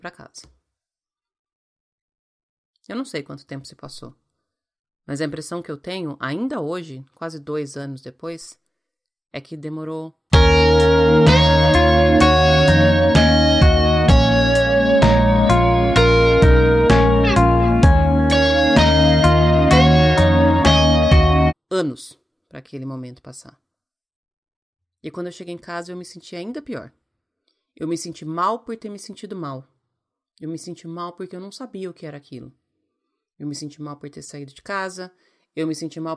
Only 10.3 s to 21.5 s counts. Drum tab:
HH |xxxxxxxx|xxxxxxxx|xxxxxxxx|
SD |--o---o-|--o---o-|--o---o-|
BD |o------o|o----o--|o------o|